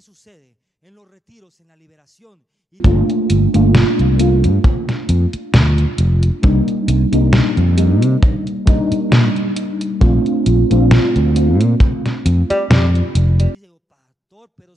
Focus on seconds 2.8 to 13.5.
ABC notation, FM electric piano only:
X:1
M:4/4
L:1/16
Q:"Swing 16ths" 1/4=67
K:Bb
V:1 name="FM electric piano"
[A,B,DF]3 [A,B,DF]3 [A,B,DF]8- [A,B,DF]2 | [G,B,DE] z2 [G,B,DE] z2 [G,B,DE]4 [G,B,DE]6 | [A,CDF]3 [A,CDF]3 [A,CDF]8- [A,CDF]2 |]